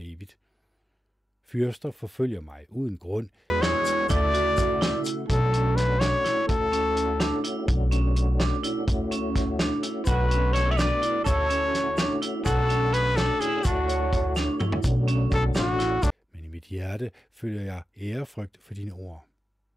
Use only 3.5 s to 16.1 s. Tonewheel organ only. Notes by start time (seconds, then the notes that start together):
Already playing: G#3 B3 D4 F#4
4.07 C#3 A3 E4 F#4
5.27 A3 C#4 D4 F#4
6.46 A3 C#4 E4 F#4
7.66 A3 C#4 D4 F#4
8.85 A3 C#4 E4 F#4
10.05 A3 B3 D4 F#4
11.24 A3 C#4 E4 F#4
12.43 A3 C#4 D4 F#4
13.62 A3 E4 F#4 C#5
14.83 A3 C#4 D4 F#4
16.01 A3 E4 F#4 C#5